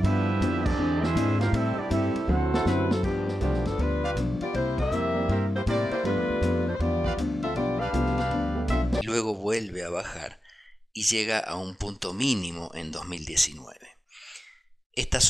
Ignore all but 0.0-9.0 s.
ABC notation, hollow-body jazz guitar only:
X:1
M:4/4
L:1/8
Q:"Swing" 1/4=159
K:Dmix
V:1 name="Hollow-body jazz guitar"
[G,,=F,B,D] z [G,,F,B,D] z [E,^B,D^G] z [E,B,DG] z | [A,,G,CE] z [A,,G,CE] z [D,F,CE] z [D,F,CE] z | [K:Gmix] [G,,F,B,D] z [G,,F,B,D] z [G,,F,B,D] z [G,,F,B,D] z | [C,G,_B,E] z [C,G,B,E] z [C,G,B,E] z [C,G,B,E] z |
[G,,F,B,D] z [G,,F,B,D] z [G,,F,B,D] z [G,,F,B,D] z | [G,,F,B,D] z [G,,F,B,D] z [G,,F,B,D] z [G,,F,B,D] z |]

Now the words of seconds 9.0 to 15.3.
luego vuelve a bajar y llega a un punto mínimo en 2019. Estas